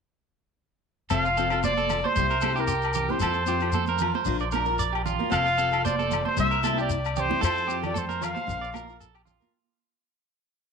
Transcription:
1.10 upright bass F1, steel-string acoustic guitar F3 C4 F4 A4, clean electric guitar A4, trumpet F5, low agogo, shekere
1.25 clean electric guitar F4, shekere
1.37 steel-string acoustic guitar F3 C4 F4 A4, clean electric guitar A4, shekere
1.50 steel-string acoustic guitar C4 F4 A4, clean electric guitar A4, low agogo, shekere
1.63 clean electric guitar C5, trumpet D5, high conga, shekere
1.77 clean electric guitar A4, high conga, shekere
1.89 steel-string acoustic guitar F4 A4, low conga, low agogo, shekere
2.04 clean electric guitar C5, trumpet C5, high conga
2.16 upright bass C2, steel-string acoustic guitar G3 C4 E4 G4, clean electric guitar C5, shekere
2.30 clean electric guitar A#4, shekere
2.41 steel-string acoustic guitar G3 C4 E4 G4, clean electric guitar A4, high conga, low agogo, shekere
2.55 steel-string acoustic guitar C4 E4 G4, clean electric guitar G4, shekere
2.60 trumpet A#4
2.67 clean electric guitar G4, shekere
2.82 low agogo, shekere
2.94 clean electric guitar G4, low conga, shekere
3.08 steel-string acoustic guitar C4 E4 G4, trumpet C5, high conga
3.20 upright bass F2, steel-string acoustic guitar C4 F4 A4, clean electric guitar A4, low agogo, shekere
3.33 shekere
3.46 steel-string acoustic guitar C4 F4 A4, clean electric guitar G4, shekere
3.60 steel-string acoustic guitar F4 A4, low agogo, shekere
3.72 clean electric guitar A4, high conga, shekere
3.86 clean electric guitar A#4, high conga, shekere
3.98 steel-string acoustic guitar C4 F4, low conga, low agogo, shekere
4.03 steel-string acoustic guitar A4
4.15 clean electric guitar C5, high conga
4.25 upright bass A#1, steel-string acoustic guitar D4 F4 A#4, shekere
4.39 clean electric guitar D5, shekere
4.51 steel-string acoustic guitar D4 F4, clean electric guitar A#4, high conga, low agogo, shekere
4.56 steel-string acoustic guitar A#4
4.65 steel-string acoustic guitar A#4, shekere
4.70 steel-string acoustic guitar F4
4.79 clean electric guitar D5, shekere
4.93 clean electric guitar G4, low agogo
5.06 clean electric guitar F4, low conga, shekere
5.19 steel-string acoustic guitar F4 A#4, high conga
5.30 upright bass F1, steel-string acoustic guitar C4 F4 A4, clean electric guitar A4, trumpet F5, low agogo, shekere
5.46 clean electric guitar F4, shekere
5.57 steel-string acoustic guitar C4 F4 A4, clean electric guitar A4, shekere
5.71 steel-string acoustic guitar F4 A4, clean electric guitar A4, low agogo, shekere
5.85 clean electric guitar C5, trumpet D5, high conga, shekere
5.99 clean electric guitar A4, high conga, shekere
6.10 steel-string acoustic guitar C4 F4 A4, low conga, low agogo, shekere
6.25 clean electric guitar C5, trumpet C5, high conga
6.37 upright bass C2, steel-string acoustic guitar G3 C4 E4, clean electric guitar C5, trumpet E5, shekere
6.51 clean electric guitar A#4, shekere
6.62 steel-string acoustic guitar G3 C4 E4, clean electric guitar A4, high conga, low agogo, shekere
6.77 steel-string acoustic guitar C4 E4, clean electric guitar G4, trumpet D5, shekere
6.90 shekere
7.05 low agogo, shekere
7.16 clean electric guitar G4, trumpet C5, low conga, shekere
7.29 steel-string acoustic guitar C4 E4, high conga
7.41 upright bass F2, steel-string acoustic guitar C4 F4 A4, clean electric guitar A4, trumpet C5, low agogo, shekere
7.57 shekere
7.68 steel-string acoustic guitar C4 F4 A4, clean electric guitar G4, shekere
7.82 steel-string acoustic guitar F4 A4, trumpet D5, low conga, low agogo, shekere
7.94 clean electric guitar A4, trumpet C5, high conga, shekere
8.09 clean electric guitar A#4, high conga, shekere
8.21 steel-string acoustic guitar F4 A4, trumpet F5, low conga, low agogo, shekere
8.35 clean electric guitar C5, high conga, shekere
8.47 upright bass A#1, steel-string acoustic guitar D4 A#4, muted steel-string acoustic guitar stroke, shekere
8.61 clean electric guitar D5, shekere
8.73 steel-string acoustic guitar D4 F4 A#4, clean electric guitar A#4, high conga, low agogo, shekere
8.88 steel-string acoustic guitar F4 A#4, shekere
9.00 clean electric guitar A4, shekere
9.15 clean electric guitar G4, low agogo
9.25 clean electric guitar F4, low conga, shekere
9.40 steel-string acoustic guitar F4 A#4, high conga, shekere

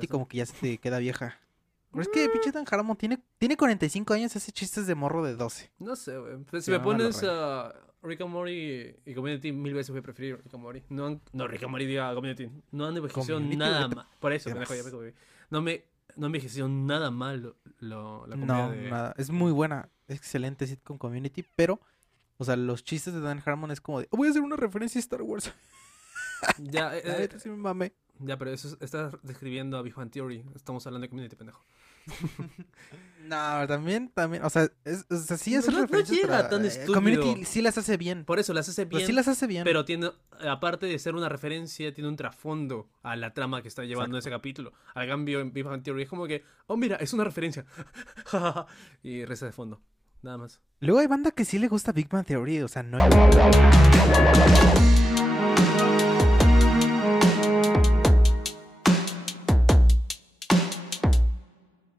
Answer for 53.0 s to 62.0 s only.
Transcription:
Already playing: wobble bass C#2
53.12 cello G#3, kick, closed hi-hat
53.32 cross-stick, closed hi-hat
53.43 cello G#3
53.53 detuned saw bass C#2, closed hi-hat
53.64 cross-stick
53.73 cello E3, snare, open hi-hat
53.84 closed hi-hat
53.94 wobble bass C#2, snare, clap, closed hi-hat
54.05 cello D#3
54.14 brass ensemble G#3 E4 C#5, closed hi-hat
54.25 brass ensemble G#3 E4 C#5
54.35 snare, closed hi-hat
54.46 kick, snare
54.55 brass ensemble G#3 E4 C#5, open hi-hat
54.62 snare
54.76 supersaw synth D#3 D#4 F#4 A#4 A#5, cello A#3, kick, closed hi-hat, crash
54.96 closed hi-hat
55.08 cello A#3
55.17 closed hi-hat
55.38 cello G#3
55.58 snare, closed hi-hat
55.69 cello G#3
55.79 brass ensemble A#3 F#4 D#5, closed hi-hat
55.99 closed hi-hat
56.20 kick, closed hi-hat
56.40 cello A#3, kick, closed hi-hat
56.61 closed hi-hat
56.72 cello A#3
56.81 closed hi-hat
57.02 cello G#3
57.23 snare, closed hi-hat
57.34 cello G#3
57.43 closed hi-hat
57.64 closed hi-hat
57.75 kick
57.84 closed hi-hat
58.05 kick, closed hi-hat
58.25 closed hi-hat
58.46 closed hi-hat
58.87 snare, closed hi-hat
59.07 closed hi-hat
59.28 closed hi-hat
59.49 kick, closed hi-hat
59.69 kick, closed hi-hat
59.90 closed hi-hat
60.10 closed hi-hat
60.42 closed hi-hat
60.51 snare, closed hi-hat
60.72 closed hi-hat
60.92 closed hi-hat
61.04 kick
61.13 closed hi-hat

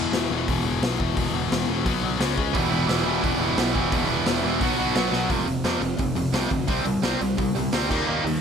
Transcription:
Already playing: picked electric bass E1, distorted electric guitar E2 B2 E3
0.12 picked electric bass E1, distorted electric guitar E2 B2, snare, open hi-hat
0.17 distorted electric guitar E3
0.30 picked electric bass E1, distorted electric guitar E2 B2 E3
0.48 picked electric bass E1, distorted electric guitar E2 B2 E3, kick, open hi-hat
0.63 picked electric bass E1, distorted electric guitar E2 B2 E3
0.82 picked electric bass B1, distorted electric guitar E2 B2 E3, snare, open hi-hat
0.99 picked electric bass E1, distorted electric guitar E2 B2 E3, kick
1.17 picked electric bass E1, distorted electric guitar E2 B2 E3, kick, open hi-hat
1.33 picked electric bass E1, distorted electric guitar E2 B2 E3
1.50 picked electric bass E1, distorted electric guitar E2 B2 E3, snare, open hi-hat
1.68 picked electric bass E1, distorted electric guitar E2 B2 E3
1.85 picked electric bass B1, distorted electric guitar B2 F#3 B3, kick, open hi-hat
2.03 distorted electric guitar B2 F#3 B3
2.19 picked electric bass C#2, distorted electric guitar C#3 G#3 C#4, snare, open hi-hat
2.38 picked electric bass C#2, distorted electric guitar C#3 G#3 C#4, kick
2.54 picked electric bass E1, distorted electric guitar E2 B2 E3 G3 B3 E4, kick, open hi-hat
2.70 picked electric bass E1, distorted electric guitar E2 B2 E3 G3 B3 E4
2.88 picked electric bass E1, distorted electric guitar E2 B2 E3 G3 B3 E4, snare, open hi-hat
3.05 picked electric bass E1, distorted electric guitar E2 B2 E3 G3 B3 E4
3.23 picked electric bass E1, distorted electric guitar E2 B2 E3 G3 B3 E4, kick, open hi-hat
3.39 picked electric bass E1, distorted electric guitar E2 B2 E3 G3 B3 E4
3.57 picked electric bass B1, distorted electric guitar E2 B2 E3 G3 B3 E4, snare, open hi-hat
3.74 picked electric bass E1, distorted electric guitar E2 B2 E3 G3 B3 E4, kick
3.91 picked electric bass E1, distorted electric guitar E2 B2 E3 G3 B3 E4, kick, open hi-hat
4.09 picked electric bass E1, distorted electric guitar E2 B2 E3 G3 B3 E4
4.26 picked electric bass E1, distorted electric guitar E2 B2 E3 G3 B3 E4, snare, open hi-hat
4.44 picked electric bass E1, distorted electric guitar E2 B2 E3 G3 B3 E4
4.61 picked electric bass B1, distorted electric guitar B2 F#3 B3 F#4, kick, open hi-hat
4.78 distorted electric guitar B2 F#3 B3 F#4
4.95 picked electric bass B1, distorted electric guitar B2 F#3 B3 F#4, snare, open hi-hat
5.12 picked electric bass B1, distorted electric guitar B2 F#3 B3 F#4, snare
5.29 picked electric bass F1, distorted electric guitar F2 C3 F3, kick, open hi-hat
5.46 picked electric bass F1, distorted electric guitar F2 C3, open hi-hat
5.64 picked electric bass F2, distorted electric guitar F2 C3 F3, snare, open hi-hat
5.81 picked electric bass F1, distorted electric guitar F2 C3, open hi-hat
5.98 picked electric bass F1, distorted electric guitar F2 C3, kick, open hi-hat
6.15 picked electric bass F1, distorted electric guitar F2 C3, open hi-hat
6.33 picked electric bass C2, distorted electric guitar F2 C3 F3, snare, open hi-hat
6.51 picked electric bass D2, distorted electric guitar F2 C3, kick, open hi-hat
6.67 picked electric bass C2, distorted electric guitar C3 G3 C4, kick, open hi-hat
6.85 picked electric bass C2, distorted electric guitar C3 G3, open hi-hat
7.03 picked electric bass C2, distorted electric guitar C3 G3 C4, snare, open hi-hat
7.21 picked electric bass C2, distorted electric guitar C3 G3, open hi-hat
7.38 picked electric bass C2, distorted electric guitar C3 G3, kick, open hi-hat
7.55 picked electric bass C2, distorted electric guitar C3 G3, open hi-hat
7.73 picked electric bass D2, distorted electric guitar C3 G3 C4, snare, open hi-hat
7.90 picked electric bass D#2, distorted electric guitar D#3 G3 A#3 D#4, kick, crash
8.07 picked electric bass D#2, distorted electric guitar D#3 G3 A#3 D#4
8.25 picked electric bass D#2, distorted electric guitar D#3 G3 A#3, open hi-hat

